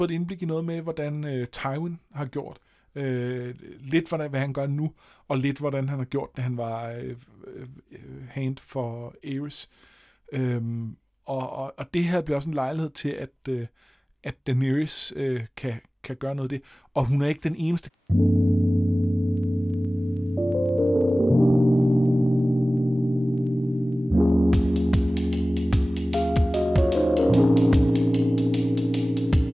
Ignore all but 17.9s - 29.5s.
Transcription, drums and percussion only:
24.53 kick, closed hi-hat
24.76 closed hi-hat
24.93 kick, closed hi-hat
25.17 closed hi-hat
25.33 closed hi-hat
25.57 closed hi-hat
25.73 kick, closed hi-hat
25.97 closed hi-hat
26.13 closed hi-hat
26.36 kick, closed hi-hat
26.54 closed hi-hat
26.76 kick, closed hi-hat
26.92 closed hi-hat
27.17 closed hi-hat
27.34 closed hi-hat
27.57 closed hi-hat
27.73 kick, closed hi-hat
27.95 closed hi-hat
28.14 closed hi-hat
28.38 closed hi-hat
28.54 closed hi-hat
28.77 closed hi-hat
28.94 closed hi-hat
29.17 closed hi-hat
29.33 kick, closed hi-hat

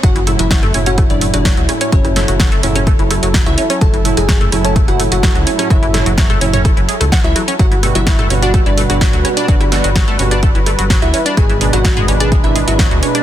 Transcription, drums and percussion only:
0.03 kick, closed hi-hat
0.16 closed hi-hat
0.27 cross-stick, open hi-hat
0.39 closed hi-hat
0.51 kick, snare, closed hi-hat
0.63 cross-stick, closed hi-hat, mid tom
0.74 open hi-hat
0.86 closed hi-hat
0.98 kick, cross-stick, closed hi-hat
1.10 closed hi-hat
1.21 open hi-hat
1.34 cross-stick, closed hi-hat
1.45 kick, snare, closed hi-hat
1.57 closed hi-hat
1.69 cross-stick, open hi-hat
1.81 closed hi-hat
1.92 kick, closed hi-hat
2.05 cross-stick, closed hi-hat
2.16 snare, open hi-hat
2.28 closed hi-hat
2.40 kick, cross-stick, snare, closed hi-hat
2.52 closed hi-hat
2.63 open hi-hat
2.76 cross-stick, closed hi-hat
2.87 kick, closed hi-hat
2.99 closed hi-hat
3.11 cross-stick, open hi-hat
3.23 closed hi-hat
3.34 kick, snare, closed hi-hat
3.46 cross-stick, closed hi-hat
3.58 open hi-hat
3.70 closed hi-hat
3.81 kick, cross-stick, closed hi-hat
3.94 closed hi-hat
4.05 open hi-hat
4.17 cross-stick, closed hi-hat
4.29 kick, snare, closed hi-hat
4.41 closed hi-hat, mid tom
4.52 cross-stick, open hi-hat
4.65 closed hi-hat
4.76 kick, closed hi-hat
4.88 cross-stick, closed hi-hat
5.00 open hi-hat
5.12 closed hi-hat
5.23 kick, cross-stick, snare, closed hi-hat
5.35 closed hi-hat
5.47 open hi-hat
5.59 cross-stick, closed hi-hat
5.70 kick, closed hi-hat
5.83 closed hi-hat
5.94 cross-stick, snare, open hi-hat
6.06 closed hi-hat
6.18 kick, snare, closed hi-hat
6.30 cross-stick, closed hi-hat, mid tom
6.41 open hi-hat
6.54 closed hi-hat, mid tom
6.65 kick, cross-stick, closed hi-hat
6.77 closed hi-hat
6.89 open hi-hat
7.01 cross-stick, closed hi-hat
7.12 kick, snare, closed hi-hat
7.24 closed hi-hat
7.36 cross-stick, open hi-hat
7.48 closed hi-hat
7.59 kick, closed hi-hat
7.72 closed hi-hat
7.83 cross-stick, open hi-hat
7.95 closed hi-hat
8.07 kick, snare, closed hi-hat
8.19 cross-stick, closed hi-hat, mid tom
8.30 open hi-hat
8.43 closed hi-hat
8.54 kick, cross-stick, closed hi-hat
8.66 closed hi-hat
8.78 open hi-hat
8.90 cross-stick, closed hi-hat
9.01 kick, snare, closed hi-hat
9.13 closed hi-hat
9.25 cross-stick, open hi-hat
9.37 closed hi-hat
9.48 kick, closed hi-hat
9.61 cross-stick, closed hi-hat
9.72 snare, open hi-hat
9.84 closed hi-hat
9.96 kick, cross-stick, snare, closed hi-hat
10.08 closed hi-hat
10.19 open hi-hat
10.31 cross-stick, closed hi-hat
10.43 kick, closed hi-hat
10.55 closed hi-hat
10.66 cross-stick, open hi-hat
10.79 closed hi-hat
10.90 kick, snare, closed hi-hat
11.02 cross-stick, closed hi-hat
11.14 open hi-hat
11.26 closed hi-hat
11.37 kick, cross-stick, closed hi-hat
11.50 closed hi-hat
11.61 open hi-hat
11.73 cross-stick, closed hi-hat
11.85 kick, snare, closed hi-hat
11.97 closed hi-hat, mid tom
12.08 cross-stick, open hi-hat
12.20 closed hi-hat
12.32 kick, closed hi-hat
12.44 cross-stick, closed hi-hat
12.56 open hi-hat
12.68 closed hi-hat
12.79 kick, cross-stick, snare, closed hi-hat
12.91 closed hi-hat
13.03 open hi-hat
13.15 cross-stick, closed hi-hat

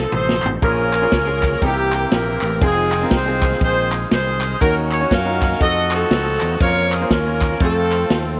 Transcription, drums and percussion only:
0.12 mid tom
0.29 snare
0.42 clap, floor tom
0.62 kick, ride
0.93 clap, ride
1.12 kick, snare, ride
1.43 kick, snare, clap, ride
1.53 snare
1.62 kick, ride
1.92 clap, ride
2.12 snare, ride
2.41 clap, ride
2.61 kick, ride
2.92 clap, ride
3.11 kick, snare, ride
3.42 kick, clap, ride
3.52 snare
3.61 kick, ride
3.92 clap, ride
4.11 snare, ride
4.41 clap, ride
4.61 kick, ride
4.91 clap, ride
5.11 kick, snare, ride
5.41 kick, snare, clap, ride
5.52 snare
5.61 kick, ride
5.91 clap, ride
6.11 snare, ride
6.40 clap, ride
6.60 kick, ride
6.92 clap, ride
7.11 kick, snare, ride
7.41 kick, snare, clap, ride
7.52 snare
7.60 kick, ride
7.91 clap, ride
8.10 snare, ride

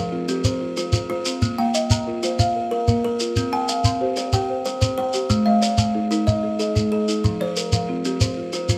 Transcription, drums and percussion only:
0.28 shekere
0.44 shekere
0.77 shekere
0.92 shekere
1.25 shekere
1.42 shekere
1.74 shekere
1.90 shekere
2.23 shekere
2.39 shekere
2.88 shekere
3.20 shekere
3.36 shekere
3.69 shekere
3.84 shekere
4.17 shekere
4.33 shekere
4.65 shekere
4.82 shekere
5.13 shekere
5.30 shekere
5.62 shekere
5.78 shekere
6.12 shekere
6.28 shekere
6.60 shekere
6.76 shekere
7.08 shekere
7.24 shekere
7.56 shekere
7.72 shekere
8.05 shekere
8.21 shekere
8.53 shekere
8.69 shekere

